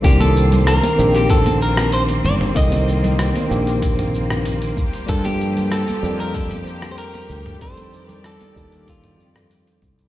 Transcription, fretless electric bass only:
\new Staff \with { instrumentName = "Fretless electric bass" } { \clef bass \time 4/4 \key c \dorian \tempo 4 = 95 c,4 r8 bes,,2 g,,8 | c,4 r8 bes,,2 r8 | g,4 r8 f,2 d,8 | f,4 r8 ees,4 f,4 c,8 | }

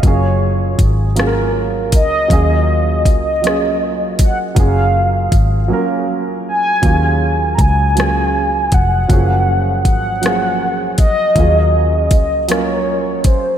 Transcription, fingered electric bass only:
\new Staff \with { instrumentName = "Fingered electric bass" } { \clef bass \time 6/8 \key ees \minor \tempo 4. = 53 ges,,4 aes,,4. des,8 | ees,4 des,4. f,,8 | ges,,4 aes,,8 r4. | ees,4 des,4. f,,8 |
ges,,4 aes,,4. des,8 | ees,4 des,4. r8 | }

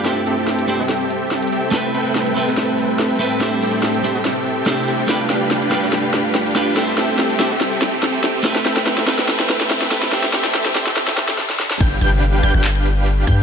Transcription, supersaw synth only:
\new Staff \with { instrumentName = "Supersaw synth" } { \time 4/4 \key c \major \tempo 4 = 143 <c' g' a' e'' g''>16 r16 <c' g' a' e'' g''>4 <c' g' a' e'' g''>16 <c' g' a' e'' g''>4.~ <c' g' a' e'' g''>16 <c' g' a' e'' g''>8 | <c' a' b' e'' g''>16 r16 <c' a' b' e'' g''>4 <c' a' b' e'' g''>16 <c' a' b' e'' g''>4.~ <c' a' b' e'' g''>16 <c' a' b' e'' g''>8 | <c' g' a' e'' g''>16 r16 <c' g' a' e'' g''>4 <c' g' a' e'' g''>16 <c' g' a' e'' g''>4.~ <c' g' a' e'' g''>16 <c' g' a' e'' g''>8 | <d' g' b' f'' g''>16 r16 <d' g' b' f'' g''>4 <d' g' b' f'' g''>16 <d' g' b' f'' g''>4.~ <d' g' b' f'' g''>16 <d' g' b' f'' g''>8 |
<c' g' a' e'' g''>16 r16 <c' g' a' e'' g''>4 <c' g' a' e'' g''>16 <c' g' a' e'' g''>4.~ <c' g' a' e'' g''>16 <c' g' a' e'' g''>8 | <c' a' b' e'' g''>16 r16 <c' a' b' e'' g''>4 <c' a' b' e'' g''>16 <c' a' b' e'' g''>4.~ <c' a' b' e'' g''>16 <c' a' b' e'' g''>8 | <c' g' a' e'' g''>16 r16 <c' g' a' e'' g''>4 <c' g' a' e'' g''>16 <c' g' a' e'' g''>4~ <c' g' a' e'' g''>16 r4 | <d' g' b' f'' g''>16 r16 <d' g' b' f'' g''>4 <d' g' b' f'' g''>16 <d' g' b' f'' g''>4.~ <d' g' b' f'' g''>16 <d' g' b' f'' g''>8 | }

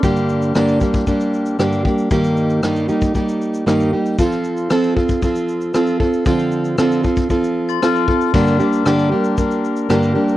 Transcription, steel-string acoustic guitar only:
\new Staff \with { instrumentName = "Steel-string acoustic guitar" } { \time 4/4 \key g \minor \tempo 4 = 116 <g, d g bes d' g'>4 <g, d g bes d' g'>8 <g bes d' g'>8 <g bes d' g'>4 <g, d g bes d' g'>8 <g bes d' g'>8 | <g, ees g bes ees' g'>4 <g, ees g bes ees' g'>8 <g bes ees' g'>8 <g bes ees' g'>4 <g, ees g bes ees' g'>8 <g bes ees' g'>8 | <f c' f' a'>4 <f c' f' a'>8 <c' f' a'>8 <f c' f' a'>4 <f c' f' a'>8 <c' f' a'>8 | <d f c' f' a'>4 <d f c' f' a'>8 <c' f' a'>8 <f c' f' a'>4 <f c' f' a'>8 <c' f' a'>8 |
<g, d g bes d' g'>8 <g bes d' g'>8 <g, d g bes d' g'>8 <g bes d' g'>8 <g bes d' g'>4 <g, d g bes d' g'>8 <g bes d' g'>8 | }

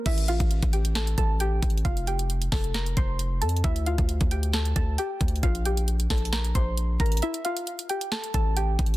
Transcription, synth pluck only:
\new Staff \with { instrumentName = "Synth pluck" } { \time 4/4 \key a \phrygian \tempo 4 = 134 <e' e''>8 <f' f''>8 r8 <g' g''>8 <a' a''>8 <a' a''>8 <g' g''>8 r8 | <f' f''>8 <g' g''>8 r8 <a' a''>8 <bes' bes''>8 <c'' c'''>4 <a' a''>8 | <e' e''>8 <f' f''>8 r8 <g' g''>8 <a' a''>8 <a' a''>8 <g' g''>8 r8 | <f' f''>8 <g' g''>8 r8 <a' a''>8 <bes' bes''>8 <c'' c'''>4 <bes' bes''>8 |
<e' e''>8 <f' f''>8 r8 <g' g''>8 <a' a''>8 <a' a''>8 <g' g''>8 r8 | }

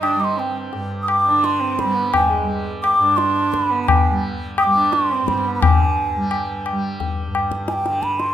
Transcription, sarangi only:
\new Staff \with { instrumentName = "Sarangi" } { \time 4/4 \key g \major \tempo 4 = 86 d'16 ees'16 c'8 r8. d'8 c'8 b8 aes8 r16 | r16 d'4 b4 r8 d'8 c'8 b16~ | b16 r2. r8. | }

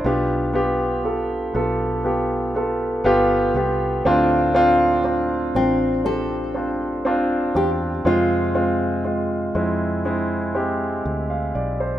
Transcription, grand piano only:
<<
  \new Staff \with { instrumentName = "Grand piano" } { \time 4/4 \key g \mixolydian \tempo 4 = 60 <b f' g'>8 <b f' g'>8 <b f' a'>8 <b f' a'>8 <b f' g'>8 <b f' a'>8 <b f' g'>8 <b f' g'>8 | <c' d' f'>8 <c' d' f'>8 <c' d' f'>8 <c' d' f'>8 <c' d' g'>8 <c' d' f'>8 <c' d' f'>8 <c' d' f'>8 | <aes c' f'>8 <aes c' f'>8 <aes c' f'>8 <aes c' e'>8 <aes c' e'>8 <aes c' g'>8 r16 f''16 d''16 c''16 | }
  \new Staff \with { instrumentName = "Grand piano" } { \clef bass \time 4/4 \key g \mixolydian b,4. r2 r8 | a,4. r2 r8 | c4. r2 r8 | }
>>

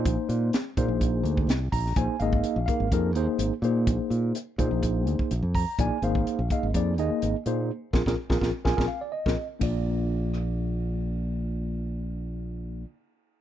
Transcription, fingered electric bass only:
\new Staff \with { instrumentName = "Fingered electric bass" } { \clef bass \time 4/4 \key bes \mixolydian \tempo 4 = 125 bes,,16 r16 bes,8 r8 bes,16 bes,,8. d,8 c,8 bes,,8 | bes,,16 r16 aes,,8 r16 bes,,16 r16 aes,,16 f,8 ees,16 r16 aes,,16 r16 bes,8 | bes,,16 r16 bes,8 r8 bes,16 bes,,8. d,16 r16 bes,,16 f,8 r16 | bes,,16 r16 aes,,8 r16 bes,,16 r16 aes,,16 f,8 ees,16 r16 aes,,16 r16 bes,8 |
r8 bes,,16 bes,,16 r16 bes,,16 bes,,16 r16 bes,,16 bes,,16 r8. bes,,16 r8 | bes,,1~ | bes,,1 | }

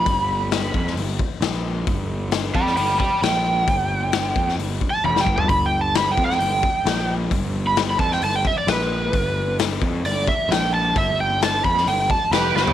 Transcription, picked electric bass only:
\new Staff \with { instrumentName = "Picked electric bass" } { \clef bass \time 4/4 \key f \lydian \tempo 4 = 132 g,,4. f,8 g,,8 r8 bes,,4 | g,,4. f,8 g,,8 r8 bes,,4 | g,,4. f,8 g,,8 r8 f,,8 g,,8 | g,,4. f,8 g,,8 r8 bes,,4 |
g,,4. f,8 g,,8 r8 bes,,4 | g,,4. f,8 g,,8 r8 bes,,4 | g,,4. f,8 g,,8 r8 f,,8 g,,8 | }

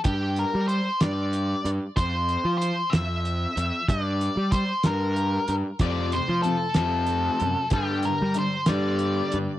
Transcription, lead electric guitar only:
\new Staff \with { instrumentName = "Lead electric guitar" } { \time 6/8 \key g \dorian \tempo 4. = 62 g'8 bes'8 c''8 d''4 r8 | c''4 c''8 e''4. | d''4 c''8 bes'4 r8 | d''8 c''8 a'2 |
g'8 bes'8 c''8 d''4 r8 | }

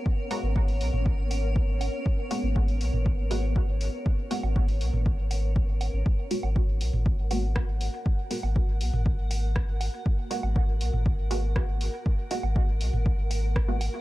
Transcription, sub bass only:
\new Staff \with { instrumentName = "Sub bass" } { \clef bass \time 4/4 \key gis \minor \tempo 4 = 120 r8. gis,,8. b,,16 gis,,2 r16 | r8. gis,,8. b,,16 gis,,2 r16 | r8. gis,,8. b,,16 gis,,2 gis,,16 | r8. gis,,8. b,,16 gis,,2 r16 |
r8. gis,,8. b,,16 gis,,2 r16 | r8. gis,,8. b,,16 gis,,2 r16 | r8. gis,,8. b,,16 gis,,2 r16 | }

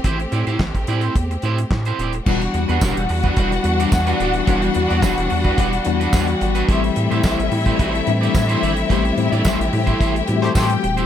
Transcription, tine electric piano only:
\new Staff \with { instrumentName = "Tine electric piano" } { \time 4/4 \key e \minor \tempo 4 = 109 r1 | <e g b d' f' fis'>4. r4 <e g b d' fis'>4. | <e g b d' fis'>4. r4 <e g b d' fis'>4. | <e g a c' g'>4. r4 <e g a c' d'>4. |
<e g a b c' g'>4. r4 <e g a c' fis' g'>4. | }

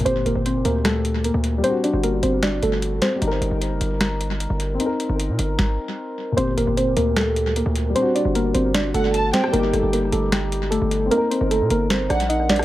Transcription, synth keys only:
\new Staff \with { instrumentName = "Synth keys" } { \time 4/4 \key g \minor \tempo 4 = 152 <c' c''>8 <bes bes'>8 <c' c''>8 <bes bes'>8 <a a'>4 <bes bes'>4 | <c' c''>8 <d' d''>8 <bes bes'>8 <c' c''>8 <d' d''>8 <a a'>4 <c' c''>8 | r1 | r1 |
<c' c''>8 <bes bes'>8 <c' c''>8 <bes bes'>8 <a a'>4 <bes bes'>4 | <c' c''>8 <d' d''>8 <bes bes'>8 <c' c''>8 <d' d''>8 <a a'>4 <c' c''>8 | <bes bes'>8 <a a'>8 <bes bes'>8 <a a'>8 <g g'>4 <a a'>4 | <bes bes'>8 <c' c''>8 <a a'>8 <bes bes'>8 <c' c''>8 <d' d''>8 <ees' ees''>8 <d' d''>8 | }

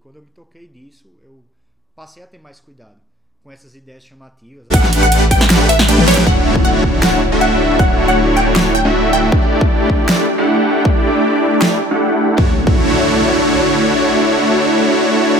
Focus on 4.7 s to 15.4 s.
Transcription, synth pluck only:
\new Staff \with { instrumentName = "Synth pluck" } { \time 4/4 \key d \major \tempo 4 = 157 fis''8 r16 fis''8 r16 g''16 r8. e''16 r8. cis''16 r16 | fis''8 r8 fis''8 r8 fis''8 r8 fis''8 r8 | fis''8 r16 fis''8 r16 g''16 r8. g''16 r8. g''16 r16 | r1 |
r1 | r1 | r1 | }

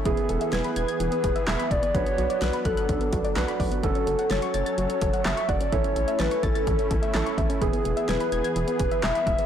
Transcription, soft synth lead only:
\new Staff \with { instrumentName = "Soft synth lead" } { \time 4/4 \key e \mixolydian \tempo 4 = 127 gis'8 a'8 b'4 b'4 e''8 d''8 | cis''4 b'8 a'2 r8 | a'4 cis''8 cis''8 cis''4 e''8 d''8 | cis''4 b'8 a'2 r8 |
gis'4 b'4 b'4 e''4 | }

